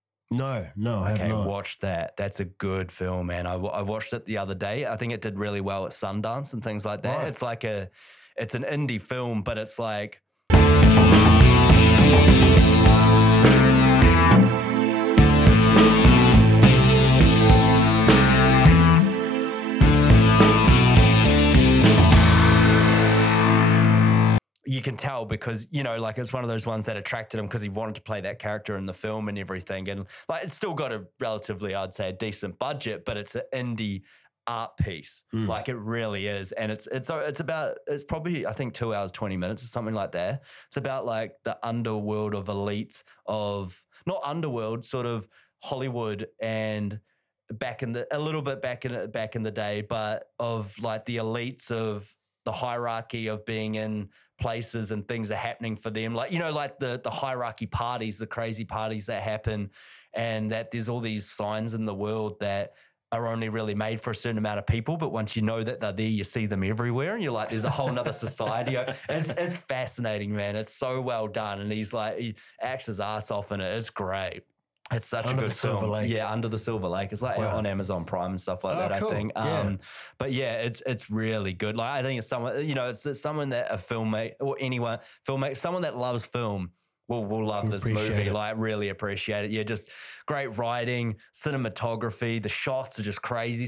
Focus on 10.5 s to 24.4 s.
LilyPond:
<<
  \new Staff \with { instrumentName = "String machine" } { \time 4/4 \key a \minor \tempo 4 = 104 <a c' e' a'>1~ | <a c' e' a'>1~ | <a c' e' a'>1~ | <a c' e' a'>1~ |
<a c' e' a'>1 | <a c' e' a'>1 | }
  \new Staff \with { instrumentName = "Distorted electric guitar" } { \clef bass \time 4/4 \key a \minor d8 a,4 b,8 a,8 d8 c8 a,8 | a,4 c4 e8 r4. | d8 a,4 b,8 a,8 c4 a,8 | a,4 c4 e8 r4. |
d8 a,4 b,8 a,8 d8 c8 a,8 | <a, e a>1 | }
  \new Staff \with { instrumentName = "Picked electric bass" } { \clef bass \time 4/4 \key a \minor d,8 a,,4 b,,8 a,,8 d,8 c,8 a,,8 | a,,4 c,4 e,8 r4. | d,8 a,,4 b,,8 a,,8 c,4 a,,8 | a,,4 c,4 e,8 r4. |
d,8 a,,4 b,,8 a,,8 d,8 c,8 a,,8 | a,,1 | }
  \new DrumStaff \with { instrumentName = "Drums" } \drummode { \time 4/4 <bd tomfh>8 bd16 tomfh16 sn16 tomfh16 bd8 <bd tomfh>8 toml16 tomfh16 <bd toml>16 tomfh16 bd8 | bd4 sn4 bd8 toml8 r4 | bd8 bd8 sn8 bd8 bd8 toml8 r8 bd8 | bd4 sn4 bd4 r4 |
bd8 bd8 sn8 bd8 bd4 bd8 sn16 tomfh16 | <cymc bd tomfh>4 r4 r4 r4 | }
>>